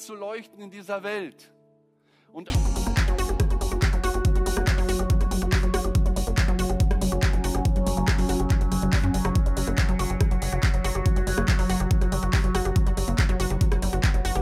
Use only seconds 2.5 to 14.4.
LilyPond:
<<
  \new Staff \with { instrumentName = "Synth drone" } { \time 4/4 \key fis \major \tempo 4 = 141 <fis fis'>1~ | <fis fis'>1 | cis'1~ | cis'1 |
fis'1~ | fis'1 | b1 | }
  \new Staff \with { instrumentName = "Synth arpeggio sound" } { \clef bass \time 4/4 \key fis \major fis16 g16 g16 ais16 fis16 fis16 fis'16 g'16 fis16 g16 g16 fis'16 g'16 fis16 fis'16 g'16 | fis16 g16 g16 ais16 fis16 fis16 fis'16 g'16 fis16 g16 g16 fis'16 g'16 fis16 fis'16 g'16 | fis16 g16 g16 ais16 fis16 fis16 fis'16 g'16 fis16 g16 g16 fis'16 g'16 fis16 fis'16 g'16 | fis16 g16 g16 ais16 fis16 fis16 fis'16 g'16 fis16 g16 fis16 g16 g16 cis'16 g16 fis16 |
fis16 g16 g16 ais16 fis16 fis16 fis'16 g'16 fis16 fis16 g16 fis'16 g'16 fis16 fis'16 g'16 | fis16 g16 g16 ais16 fis16 fis16 fis'16 g'16 fis16 fis16 g16 fis'16 g'16 fis16 fis'16 g'16 | fis16 g16 g16 ais16 fis16 fis16 fis'16 g'16 fis16 fis16 g16 fis'16 g'16 fis16 fis'16 g'16 | }
  \new Staff \with { instrumentName = "Analog synth bass" } { \clef bass \time 4/4 \key fis \major r16 fis,,16 fis,,16 fis,,16 r16 fis,,16 fis,,16 fis,,16 r16 fis,,16 fis,,16 fis,,16 r16 fis,,16 fis,,16 fis,,16 | r16 fis,,16 fis,,16 fis,,16 r16 fis,,16 fis,,16 fis,,16 r16 fis,,16 fis,,16 fis,,16 r16 fis,,16 fis,,16 fis,,16 | r16 fis,,16 fis,,16 fis,,16 r16 fis,,16 fis,,16 fis,,16 r16 fis,,16 fis,,16 fis,,16 r16 fis,,16 fis,,16 fis,,16 | r16 fis,,16 fis,,16 fis,,16 r16 fis,,16 fis,,16 fis,,16 r16 fis,,16 fis,,16 fis,,16 r16 fis,16 fis,,16 fis,,16 |
r16 fis,,16 fis,,16 fis,,16 r16 fis,,16 fis,,16 fis,,16 r16 fis,,16 fis,,16 fis,,16 r16 fis,,16 fis,,16 fis,,16 | r16 fis,,16 fis,,16 fis,,16 r16 fis,,16 fis,,16 fis,,16 r16 fis,,16 fis,,16 fis,,16 r16 fis,,16 fis,,16 fis,,16 | r16 fis,,16 fis,,16 fis,,16 r16 fis,,16 fis,,16 fis,,16 r16 fis,,16 fis,,16 fis,,16 r16 fis,,16 fis,,16 fis,,16 | }
  \new DrumStaff \with { instrumentName = "Drums" } \drummode { \time 4/4 <cymc hh bd>16 hh16 hho16 <hh ss>16 <hc hh bd>16 hh16 hho16 hh16 <hh bd ss>16 hh16 hho16 hh16 <hc hh bd>16 hh16 <hho ss>16 hh16 | <hh bd>16 hh16 hho16 <hh ss>16 <hc hh bd>16 hho16 hho16 hh16 <hh bd>16 <hh ss>16 hho16 hh16 <hc hho bd>16 hh16 <hho ss>16 hh16 | <hh bd>16 hh16 hho16 hh16 <hc hh bd ss>16 hh16 hho16 hh16 <hh bd>16 <hh ss>16 hho16 hh16 <hc hh bd>16 hh16 hho16 <hh ss>16 | <hh bd>16 hh16 hho16 hh16 <hc hh bd ss>16 hho16 hho16 hh16 <hc hh bd>16 hh16 <hho ss>16 hh16 <hc hho bd>16 hh16 hho16 <hh ss>16 |
<hh bd>16 hh16 hho16 <hh ss>16 <hc hh bd>16 hh16 hho16 hh16 <hh bd ss>16 hh16 hho16 hh16 <hc hh bd>16 hh16 <hho ss>16 hh16 | <hh bd>16 hh16 hho16 ss16 <hc hh bd>16 hho16 hho16 hh16 <hh bd>16 <hh ss>16 hho16 hh16 <hc hho bd>16 hh16 <hho ss>16 hh16 | <hh bd>16 hh16 hho16 hh16 <hc hh bd ss>16 hh16 hho16 hh16 <hh bd>16 <hh ss>16 hho16 hh16 <hc hh bd>16 hh16 hho16 <hh ss>16 | }
>>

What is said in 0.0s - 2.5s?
zu leuchten in dieser Welt. Und